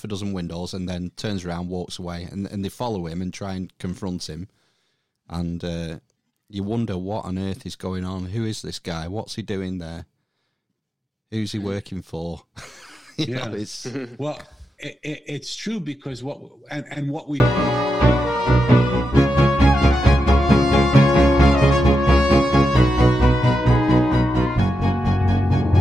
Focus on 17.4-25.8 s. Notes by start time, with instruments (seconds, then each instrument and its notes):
Already playing: french horn section F#3 D4, viola section D4, clarinet F#4, violin section F#4 B5, trumpet section G#4, flute section D6
17.56 double bass section B1, tuba B1, cello section B2, viola section C#4
18.01 double bass section B1, tuba B1, cello section B2, viola section D4, trumpet section F#4
18.24 trumpet section A#4
18.47 double bass section B1, tuba B1, cello section B2, viola section D4
18.69 double bass section B1, tuba B1, cello section B2, viola section D4, trumpet section B4
18.91 double bass section B1, tuba B1, cello section B2, viola section C#4
19.12 tuba C#2, double bass section C#2, cello section C#3, french horn section F3 C#4, viola section C#4, clarinet F4, violin section F4 G#5, trumpet section C#5, flute section C#6
19.36 tuba C#2, double bass section C#2, cello section C#3, viola section C#4, violin section F4 G#5
19.58 tuba C#2, double bass section C#2, cello section C#3, viola section C#4, violin section F4 G#5, trumpet section G#5
19.74 trumpet section F5
19.81 tuba C#2, double bass section C#2, cello section C#3, viola section C#4, violin section F4 G#5
19.89 trumpet section F#5
20.03 tuba C#2, double bass section C#2, cello section C#3, viola section C#4, violin section F4 G#5, trumpet section G#5
20.26 double bass section C#2, tuba C#2, cello section C#3, viola section C#4, violin section F4 G#5, trumpet section F5
20.48 double bass section C#2, tuba C#2, cello section C#3, viola section C#4, violin section F4 G#5
20.71 double bass section C#2, tuba C#2, cello section C#3, viola section C#4, violin section F4 G#5
20.93 double bass section C#2, tuba C#2, cello section C#3, viola section C#4, violin section F4 G#5, trumpet section C#5
21.15 double bass section C#2, tuba C#2, cello section C#3, viola section C#4, violin section F4 G#5
21.38 double bass section C#2, tuba C#2, cello section C#3, viola section C#4, violin section F4 G#5, trumpet section F5
21.54 trumpet section D#5
21.60 double bass section C#2, tuba C#2, cello section C#3, viola section C#4, violin section F4 G#5
21.70 trumpet section C#5
21.83 double bass section C#2, tuba C#2, cello section C#3, viola section C#4, violin section F4 G#5, trumpet section C#5
22.07 double bass section C#2, tuba C#2, cello section C#3, viola section C#4, violin section F4 G#5
22.30 double bass section C#2, tuba C#2, cello section C#3, viola section C#4, violin section F4 G#5
22.52 double bass section C#2, tuba C#2, cello section C#3, viola section C#4, violin section F4 G#5
22.75 double bass section B1, tuba B1, cello section B2, french horn section F#3 D#4, clarinet D#4, viola section D#4, violin section F#4 B5, trumpet section F#4, flute section B5
22.97 double bass section B1, tuba B1, cello section B2, viola section D#4, violin section F#4 B5
23.19 double bass section B1, tuba B1, cello section B2, viola section D#4, violin section F#4 B5, trumpet section B4
23.42 double bass section B1, tuba B1, cello section B2, viola section D#4, violin section F#4 B5
23.65 double bass section B1, tuba B1, cello section B2, viola section D#4, violin section F#4 B5, trumpet section G#4
23.88 double bass section B1, tuba B1, cello section B2, viola section D#4, violin section F#4 B5
24.11 double bass section B1, tuba B1, cello section B2, viola section D#4, trumpet section F#4, violin section F#4 B5
24.34 double bass section B1, tuba B1, cello section B2, viola section D#4, trumpet section F4, violin section F#4 B5
24.56 double bass section F#1, tuba F#1, cello section F#2, timpani F#2, french horn section G#3 A#3, clarinet A#3, viola section A#3, trumpet section F#4, violin section F#4 G#5, flute section G#5
24.65 timpani F#2
24.73 timpani F#2
24.80 double bass section F#1, tuba F#1, timpani F#2, cello section F#2, viola section A#3, violin section F#4 G#5
24.88 timpani F#2
24.97 timpani F#2
25.04 tuba F#1, double bass section F#1, timpani F#2, cello section F#2, viola section A#3, violin section F#4 G#5
25.12 timpani F#2
25.20 timpani F#2
25.27 double bass section F#1, tuba F#1, timpani F#2, cello section F#2, viola section A#3, violin section F#4 G#5
25.34 timpani F#2
25.42 timpani F#2
25.50 double bass section F#1, tuba F#1, timpani F#2, cello section F#2, viola section A#3, violin section F#4 G#5
25.57 timpani F#2
25.65 timpani F#2
25.73 double bass section F#1, tuba F#1, timpani F#2, cello section F#2, viola section A#3, violin section F#4 G#5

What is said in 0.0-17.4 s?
a dozen windows, and then turns around, walks away, and and they follow him and try and confront him, and uh, you wonder what on earth is going on. Who is this guy? What's he doing there? Who's he working for? You know, Yeah. it's Well, it, it, it's true because what and, and what we